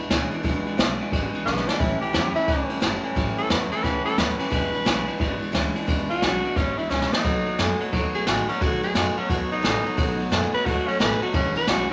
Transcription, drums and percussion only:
0.10 snare, ride
0.33 ride
0.44 kick, ride
0.66 ride
0.79 snare, ride
1.01 ride
1.12 kick, ride
1.34 ride
1.47 snare
1.57 snare
1.69 snare
1.80 kick, ride
2.02 ride
2.14 snare, ride
2.36 ride
2.48 kick, ride
2.70 ride
2.82 snare, ride
3.04 ride
3.16 kick, ride
3.38 ride
3.50 snare, ride
3.71 ride
3.84 kick, snare, ride
4.06 ride
4.18 snare, ride
4.39 ride
4.52 kick, ride
4.74 ride
4.86 snare, ride
5.08 ride
5.20 kick, ride
5.42 ride
5.54 snare, ride
5.76 ride
5.88 kick, ride
6.10 ride
6.22 snare, ride
6.44 ride
6.56 kick, snare, ride
6.78 ride
6.90 snare
7.02 snare
7.13 snare
7.24 kick, ride
7.46 ride
7.59 snare, ride
7.80 ride
7.93 kick, ride
8.14 ride
8.27 snare, ride
8.49 ride
8.61 kick, ride
8.83 ride
8.95 snare, ride
9.17 ride
9.30 kick, ride
9.52 ride
9.64 snare, ride
9.86 ride
9.98 kick, ride
10.20 ride
10.32 snare, ride
10.54 ride
10.66 kick, ride
10.88 ride
11.00 snare, ride
11.22 ride
11.34 kick, ride
11.56 ride
11.67 snare, ride

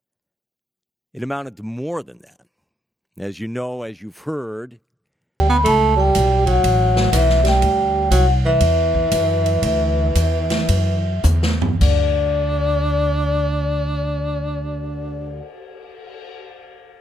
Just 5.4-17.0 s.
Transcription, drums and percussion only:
5.66 ride
6.15 hi-hat pedal, ride
6.47 kick, ride
6.64 ride
6.96 snare
7.13 hi-hat pedal, ride
7.30 snare
7.45 snare, ride
7.62 ride
8.11 hi-hat pedal, ride
8.61 ride
8.95 kick
9.12 hi-hat pedal, ride
9.46 ride
9.63 ride
10.15 hi-hat pedal, ride
10.50 snare, ride
10.69 ride
11.23 hi-hat pedal, mid tom
11.43 snare
11.62 floor tom
11.81 kick, crash
12.19 cymbal swell

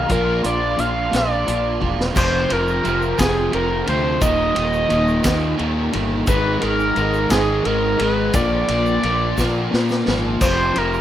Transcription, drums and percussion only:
0.09 kick, closed hi-hat
0.44 closed hi-hat
0.78 closed hi-hat
1.13 snare, closed hi-hat
1.48 closed hi-hat
1.82 kick
2.00 snare
2.16 kick, crash, shaker
2.50 ride
2.68 shaker
2.85 ride, shaker
3.02 shaker
3.19 kick, snare, ride, shaker
3.53 ride
3.87 ride
4.21 kick, ride, shaker
4.56 ride
4.73 shaker
4.90 ride, shaker
5.08 shaker
5.24 kick, snare, ride, shaker
5.59 ride
5.93 ride
6.27 kick, ride, shaker
6.62 ride
6.79 shaker
6.96 ride, shaker
7.13 shaker
7.30 kick, snare, ride, shaker
7.65 ride
7.99 ride
8.33 kick, ride, shaker
8.68 ride
8.86 shaker
9.03 ride
9.38 kick, snare, shaker
9.73 snare
9.89 snare, shaker
10.08 snare
10.41 kick, crash, shaker
10.76 ride
10.94 shaker

